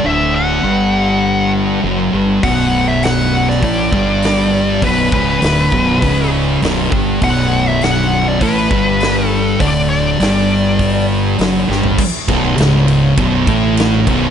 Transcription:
0.04 D1 D2 D3 E5
0.36 F#5
0.63 G1 G2 G3
1.83 F#1 F#2 F#3
2.13 G1 G2 G3
2.43 B0 B1 B2 F#5, kick, open hi-hat
2.88 E5
3.03 F#5, snare, open hi-hat
3.49 D5, snare
3.63 A1 A2 A3 D5, kick, open hi-hat
3.92 G1 G2 G3, kick
4.22 snare, open hi-hat
4.82 B0 B1 B2 B4, kick, open hi-hat
5.12 C#1 C#2 C#3 B4, kick
5.42 D1 D2 D3, snare, open hi-hat
5.72 B0 B1 B2, kick
6.02 C#1 C#2 C#3, kick, open hi-hat
6.62 B0 B1 B2, snare, open hi-hat
6.92 G1 G2 G3, kick
7.22 B0 B1 B2 F#5, kick, open hi-hat
7.67 E5
7.81 F#5, snare, open hi-hat
8.28 D5
8.41 A1 A2 A3 B4, kick, open hi-hat
8.71 G1 G2 G3, kick
9.00 snare, open hi-hat
9.27 A4
9.60 D1 D2 D3 D5, kick, open hi-hat
9.90 D5
10.20 G1 G2 G3, snare, open hi-hat
10.79 kick, open hi-hat
11.39 F#1 F#2 F#3, snare, open hi-hat
11.69 G1 G2 G3, snare
11.83 floor tom
11.98 kick, crash
12.28 B0 B1 B2, kick, ride
12.58 C#1 C#2 C#3, snare, ride
12.88 ride
13.17 B0 B1 B2, kick, ride
13.47 A1 A2 A3, kick, ride
13.77 snare, ride
14.07 B0 B1 B2, kick, ride

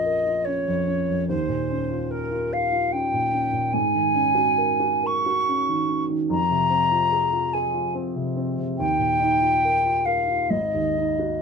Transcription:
Already playing: A#1 F2 C#4 F4 A#4 D#5
0.06 A#4
0.26 F4
0.45 C#4 C#5
0.68 F2
0.88 C#4
1.09 F2
1.28 D#2 C5
1.48 A#2
1.71 C#4
1.91 F4
2.11 A#4
2.32 F4
2.53 A#4 F5
2.72 F4
2.92 C#4 G5
3.13 A#2
3.33 C#4
3.53 A#2
3.73 G#2 G#5
3.95 D#3
4.15 C#4
4.35 F#4
4.58 A#4
4.80 F#4
5.03 A#4 C#6
5.26 F#4
5.49 C#4
5.68 D#3
5.89 C#4
6.10 D#3
6.30 F2 A#5
6.51 C3
6.70 C4
6.92 F4
7.12 G#4
7.33 F4
7.53 G#4 G#5
7.74 F4
7.95 C4
8.16 C3
8.36 C4
8.59 C3
8.77 D#2 G5
8.98 A#2
9.20 D#4
9.41 F4
9.65 A#4
9.86 F4
10.05 A#4 F5
10.28 F4
10.50 G#1 D#5
10.74 D#2
10.97 D#4
11.19 F#4

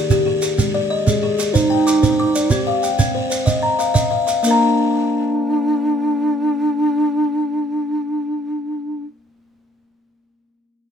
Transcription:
Already playing: G#4 D5
0.10 G4, shekere
0.26 G#4
0.42 G#4, shekere
0.58 G#3, shekere
0.74 D5
0.90 D#5
1.06 G#3 G#4, shekere
1.23 G#4
1.39 G#4, shekere
1.53 D#4 C5, shekere
1.70 G5
1.87 D6, shekere
2.03 C5, shekere
2.20 D6
2.35 D5, shekere
2.50 C4 G4, shekere
2.67 F5
2.83 G5, shekere
2.99 C4, shekere
3.15 C5
3.30 C5, shekere
3.46 D#5, shekere
3.63 A#5
3.79 F5, shekere
3.94 D#5, shekere
4.11 F5
4.27 F5, shekere
4.43 A#3 D4, shekere
4.47 A#4 A#5

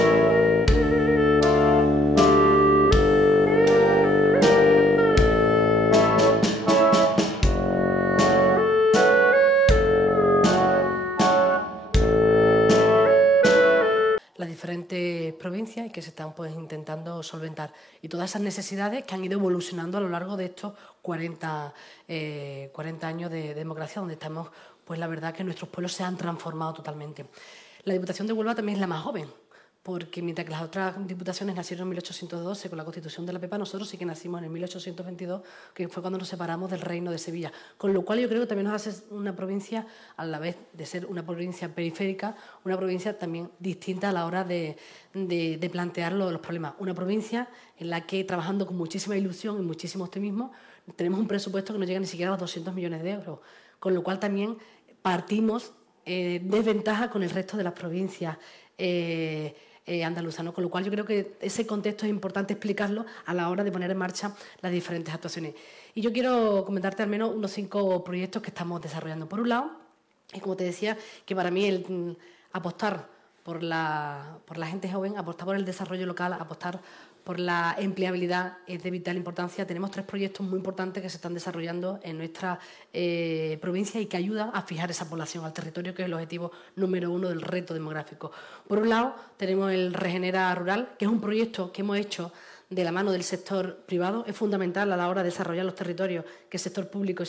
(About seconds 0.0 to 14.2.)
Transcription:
Already playing: A1 E3 C#4 E4 A#4
0.30 A#4
0.67 D2 A4, kick, ride
0.74 A#4
0.83 A4
0.91 A#4
0.99 A4
1.07 A#4
1.17 A4
1.41 A3 D4 F4 A4, ride
2.15 A3 D4 F4 G4, snare, ride
2.91 G1 A4, kick, ride
3.46 A#4
3.65 A#3 D4 G4, ride
4.04 A4
4.35 C#5
4.41 A#3 D4 G4 A#4, snare, ride
4.98 A4
5.17 A1, kick, ride
5.90 A3 C#4 E4, snare
6.18 snare
6.43 snare
6.66 A3 C#4 E4, snare
6.93 snare
7.18 snare
7.43 F#1 F#4, kick, closed hi-hat
8.17 A3 C#4 F#4, snare, closed hi-hat
8.57 A4
8.93 A3 C#4 F#4 B4, snare, closed hi-hat
9.33 C#5
9.69 F#1 A4, kick, closed hi-hat
10.08 G#4
10.43 A3 C#4 F#4, snare, closed hi-hat
10.47 F#4
11.17 A3 C#4 F#4, snare, closed hi-hat
11.94 A1 A4, kick, closed hi-hat
12.68 A3 C#4 E4, snare, closed hi-hat
13.06 C#5
13.43 A3 C#4 E4 B4, snare, closed hi-hat
13.82 A4

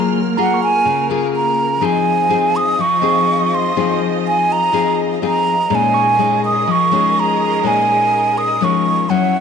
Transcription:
Already playing: F#3 A#3 F4 G#4 A#4 A#5 F6
0.37 A#3 F4 G#4 F#5 A#5
0.54 C#6
0.63 G#5
0.85 C#3
1.10 A#3 F4 G#4
1.36 A#5
1.81 F3 C4 D#4 F4 G#4 D#5 G#5
2.29 C4 D#4 G#4
2.56 D#6
2.79 F3 C#6
3.02 C4 D#4 G#4
3.54 C6
3.76 F3 C4 D#4 G#4
4.27 G#5
4.52 A#5
4.73 F3 C4 D#4 G#4
5.22 C4 D#4 G#4
5.26 A#5
5.70 A#2 G#3 C#4 D#4 G#4 A#4 D#5
5.75 G#5
5.94 C#6
6.18 G#3 C#4 D#4
6.45 D#6
6.67 F3 C#6
6.91 G#3 C#4 D#4
7.20 A#5
7.63 A#2 G#3 C#4 D#4 G#5
8.38 D#6
8.61 F3 G#3 C#4 D#4 C#6
9.09 F#3 C#4 E4 C#5 E5 F#5

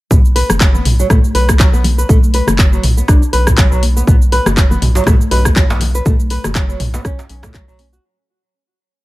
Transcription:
0.11 B1 B3, kick, mid tom, high conga, cabasa
0.25 cabasa
0.36 B4, open hi-hat
0.49 F#1, cross-stick, high conga, low conga, cabasa
0.61 F#3, kick, clap, cabasa
0.74 B3, high conga, low conga, cabasa
0.85 B1, mid tom, open hi-hat
1.00 F#3, cabasa
1.10 B1 A3, kick, cross-stick, mid tom, high conga, cabasa
1.24 cabasa
1.34 B1 B4, open hi-hat
1.49 kick, cross-stick, high conga, cabasa
1.60 F#3, kick, clap, cabasa
1.73 B1 B3, cabasa
1.84 open hi-hat, high conga, low conga
1.98 B4, cabasa
2.09 B1 A3, kick, mid tom, high conga, cabasa
2.23 cabasa
2.34 B4, open hi-hat
2.47 F#1, cross-stick, high conga, low conga, cabasa
2.59 F#3, kick, clap, cabasa
2.73 F#3, high conga, cabasa
2.83 B1, mid tom, open hi-hat
2.97 B3, cabasa
3.08 B1 D4, kick, cross-stick, cabasa
3.23 cabasa
3.33 B1 B4, open hi-hat
3.47 kick, cross-stick, mid tom, cabasa
3.58 F#3, kick, clap, cabasa
3.72 B1 F#3, cabasa
3.83 open hi-hat, high conga
3.97 B3, cabasa
4.07 B1 B3, kick, mid tom, high conga, cabasa
4.22 cabasa
4.32 B4, open hi-hat
4.46 F#1, cross-stick, high conga, djembe tone, low conga, cabasa
4.57 F#3, kick, clap, cabasa
4.71 B3, high conga, low conga, cabasa
4.82 B1, mid tom, open hi-hat, djembe tone
4.95 F#3, djembe slap, cabasa
5.06 B1 A3, kick, cross-stick, mid tom, high conga, djembe tone, cabasa
5.21 cabasa
5.31 B1 B4, open hi-hat, djembe tone
5.45 kick, cross-stick, high conga, cabasa
5.56 F#3, kick, clap, djembe tone, cabasa
5.70 B1 B3, djembe slap, cabasa
5.80 open hi-hat, high conga, low conga
5.95 B4, cabasa
6.05 B1 A3, kick, mid tom, high conga, cabasa
6.20 cabasa
6.30 B4, open hi-hat
6.44 F#1, cross-stick, high conga, djembe tone, low conga, cabasa
6.55 F#3, kick, clap, cabasa
6.69 F#3, high conga, cabasa
6.80 B1, mid tom, open hi-hat, djembe tone
6.94 B3, djembe slap, cabasa
7.05 B1 C#4, kick, cross-stick, cabasa
7.19 djembe slap, cabasa
7.29 B1 C#4, open hi-hat
7.43 A3, kick, cross-stick, mid tom, djembe slap, djembe tone, cabasa
7.54 F#3, kick, clap, cabasa
7.68 B1 F#3, cabasa
7.79 C#4, open hi-hat, high conga
7.93 F#4, cabasa

